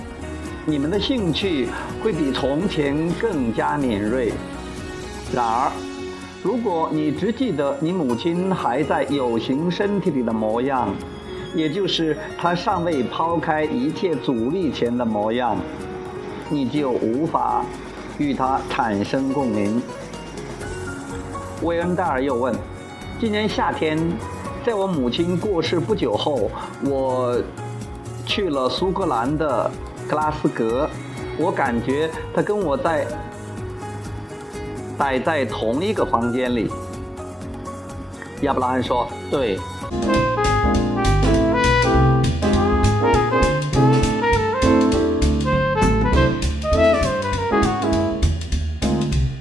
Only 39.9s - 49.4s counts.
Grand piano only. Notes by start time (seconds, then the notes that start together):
Already playing: F4
40.02 G#3 A#3 C4 D4 E4
40.64 G#3 A#3 C4 D4 F4
41.24 A3 B3 C4 E4 G4
41.83 A3 B3 C4 E4 G4
42.42 G#3 C4 D#4 F4 G4
43.00 A#3 C4 D4 F4 G#4
43.32 A#3 C4 D4 F4 G#4
43.74 A3 C4 D4 E4 G4
44.63 A3 C4 D4 E4 A4
44.92 A3 C4 D4 E4 G4
46.12 A3 C4 D4 E4 G4
46.72 A3 C4 D4 E4 A4
47.50 G#3 A#3 C#4 E4 F#4
47.81 G#3 A#3 C#4 E4 G#4
48.82 G#3 A#3 C4 D#4 F4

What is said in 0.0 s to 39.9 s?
你们的兴趣会比从前更加敏锐。然而。如果你只记得你母亲还在有形身体里的模样，也就是她尚未抛开一切阻力前的模样，你就无法与她产生共鸣。韦恩戴尔又问：“今年夏天，在我母亲过世不久后，我去了苏格兰的格拉斯哥，我感觉她跟我在。”待在同一个房间里，亚伯拉罕说：“对，